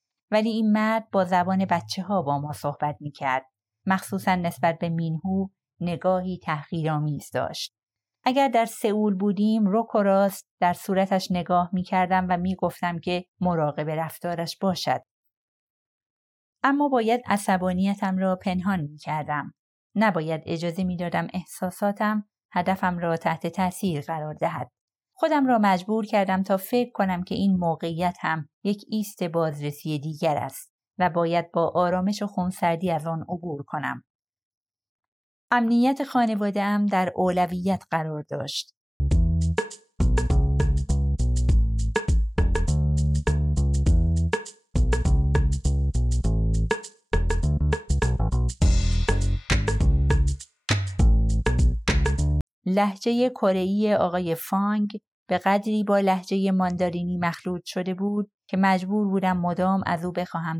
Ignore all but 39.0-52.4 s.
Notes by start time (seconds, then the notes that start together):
39.11 E2, kick, shaker
39.41 shaker
39.58 cross-stick, shaker
39.71 shaker
40.00 B1, kick, shaker
40.17 cross-stick, shaker
40.30 C#2, kick, shaker
40.60 kick, cross-stick, shaker
40.77 shaker
40.89 C#2, shaker
41.19 B1, shaker
41.36 shaker
41.49 A1, kick, shaker
41.79 shaker
41.96 cross-stick, shaker
42.08 kick, shaker
42.38 E1, kick, cross-stick, shaker
42.55 cross-stick, shaker
42.68 D2, shaker
42.98 shaker
43.15 shaker
43.27 D2, cross-stick, shaker
43.57 C#2, shaker
43.74 shaker
43.87 E2, kick, shaker
44.17 shaker
44.33 cross-stick, shaker
44.46 shaker
44.76 B1, kick, shaker
44.93 cross-stick, shaker
45.05 C#2, kick, shaker
45.35 kick, cross-stick, shaker
45.52 shaker
45.65 C#2, shaker
45.94 B1, shaker
46.12 shaker
46.24 A1, shaker
46.54 shaker
46.71 cross-stick, shaker
46.84 shaker
47.13 E1, cross-stick, shaker
47.30 cross-stick, shaker
47.43 D2, shaker
47.60 D2
47.72 cross-stick, shaker
47.90 C#2, shaker
48.02 B1, cross-stick, shaker
48.19 A1
48.32 B1, shaker
48.49 shaker
48.62 E1, kick, crash, shaker
48.92 shaker
49.08 F#1, cross-stick, shaker
49.21 shaker
49.51 G#1, kick, clap, shaker
49.68 cross-stick, shaker
49.81 C#2, kick, shaker
50.10 kick, cross-stick, shaker
50.28 shaker
50.40 shaker
50.70 clap, mid tom, shaker
50.87 shaker
50.99 A1, kick, shaker
51.30 shaker
51.46 B1, cross-stick, shaker
51.59 kick, shaker
51.88 C#2, kick, cross-stick, clap, shaker
52.06 cross-stick, shaker
52.18 D2, shaker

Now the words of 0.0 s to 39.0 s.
ولی این مرد با زبان بچه ها با ما صحبت می کرد. مخصوصا نسبت به مینهو نگاهی تحقیرآمیز داشت. اگر در سئول بودیم رک و راست در صورتش نگاه می کردم و می گفتم که مراقب رفتارش باشد. اما باید عصبانیتم را پنهان می کردم. نباید اجازه می دادم احساساتم هدفم را تحت تاثیر قرار دهد. خودم را مجبور کردم تا فکر کنم که این موقعیت هم یک ایست بازرسی دیگر است و باید با آرامش و خونسردی از آن عبور کنم. امنیت خانواده ام در اولویت قرار داشت.